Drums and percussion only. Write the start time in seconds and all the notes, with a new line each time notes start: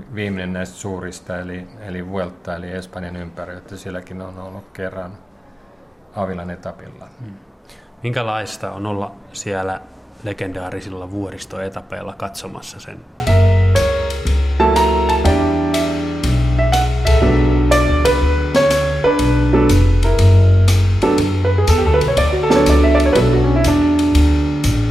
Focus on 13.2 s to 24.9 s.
13.27 ride
13.76 hi-hat pedal, ride
14.10 ride
14.27 ride
14.76 cross-stick, hi-hat pedal, ride
15.09 ride
15.25 ride
15.74 hi-hat pedal, ride
16.23 ride
16.73 cross-stick, hi-hat pedal, ride
17.07 kick, ride
17.72 hi-hat pedal, ride
18.05 ride
18.54 snare, ride
18.70 cross-stick, hi-hat pedal, ride
19.19 ride
19.69 hi-hat pedal, ride
20.03 ride
20.19 ride
20.68 cross-stick, hi-hat pedal, ride
21.02 ride
21.18 ride
21.67 hi-hat pedal, ride
22.01 ride
22.17 ride
22.50 snare
22.66 hi-hat pedal, ride
23.00 ride
23.15 ride
23.64 hi-hat pedal, ride
23.99 ride
24.15 ride
24.64 hi-hat pedal, ride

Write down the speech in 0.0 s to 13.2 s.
viimeinen näistä suurista, eli, eli Vuelta, eli Espanjan ympäri, että sielläkin on ollut kerran Avilan etapilla. Hmm. Minkälaista on olla siellä legendaarisilla vuoristoetapeilla katsomassa sen